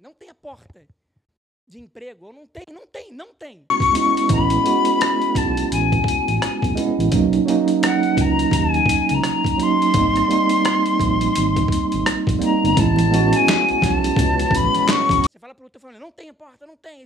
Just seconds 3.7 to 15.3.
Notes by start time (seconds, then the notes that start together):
Already playing: G#3 B3 C#4 F#4 C#6
3.80 kick, closed hi-hat
3.93 G#3 B3 C#4 E4, closed hi-hat
4.17 closed hi-hat
4.28 A1 G#3 B3 C#4 E4, kick, closed hi-hat
4.32 B5
4.50 closed hi-hat
4.63 G#3 B3 C#4 F#4, closed hi-hat
4.85 closed hi-hat
5.01 cross-stick, closed hi-hat
5.22 closed hi-hat
5.35 B1 A5, kick, closed hi-hat
5.57 closed hi-hat
5.72 A1 G#5, closed hi-hat
5.92 kick, closed hi-hat
6.04 kick
6.08 closed hi-hat
6.28 A1, closed hi-hat
6.42 B1, cross-stick, closed hi-hat
6.62 B1, kick, closed hi-hat
6.75 G#3 B3 C#4 E4, closed hi-hat
6.98 A1, closed hi-hat
7.11 B1 F#3 A#3 C#4 D#4, kick, closed hi-hat
7.33 closed hi-hat
7.46 F#3 A#3 C#4 D#4, closed hi-hat
7.68 closed hi-hat
7.83 F#5, cross-stick, closed hi-hat
8.03 closed hi-hat
8.17 C#2 A#5, kick, closed hi-hat
8.39 closed hi-hat
8.51 D#2, kick, closed hi-hat
8.56 G#5
8.74 closed hi-hat
8.86 kick, closed hi-hat
9.09 C#2, closed hi-hat
9.14 A#5
9.24 cross-stick, closed hi-hat
9.44 kick, closed hi-hat
9.57 F#3 A#3 C#4 D#4, closed hi-hat
9.62 C6
9.82 closed hi-hat
9.93 G#1 G3 A#3 C4 D#4, kick, closed hi-hat
10.16 cross-stick, closed hi-hat
10.28 G3 A#3 C4 D#4, closed hi-hat
10.49 closed hi-hat
10.65 cross-stick, closed hi-hat
10.86 closed hi-hat
11.00 A#1, kick, closed hi-hat
11.21 closed hi-hat
11.35 G#1, closed hi-hat
11.56 kick, closed hi-hat
11.68 kick, closed hi-hat
11.92 G#1, closed hi-hat
12.06 A#1, cross-stick, closed hi-hat
12.27 A#1, kick, closed hi-hat
12.39 G3 A#3 C4, closed hi-hat
12.43 D#4 A#5
12.64 G1, closed hi-hat
12.75 A1 B2 G#3 B3 C#4 E4 A5, kick, closed hi-hat
12.96 closed hi-hat, muted conga, high conga
13.11 G#3 B3 C#4 F#4, closed hi-hat
13.33 G#5, closed hi-hat
13.47 snare, clap, closed hi-hat, muted conga, high conga
13.68 B1, closed hi-hat, muted conga
13.81 B1 A5, kick, snare, closed hi-hat, high conga
14.04 closed hi-hat
14.16 C#2, kick, closed hi-hat, muted conga, low conga
14.39 closed hi-hat, muted conga
14.51 A1, kick, closed hi-hat, high conga
14.55 B5
14.74 closed hi-hat, high conga
14.86 snare, clap, closed hi-hat, muted conga
14.91 C#6
15.09 G#1, kick, closed hi-hat, high conga
15.24 closed hi-hat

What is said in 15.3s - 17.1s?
Você fala para o teu família, não tem a porta, não tem.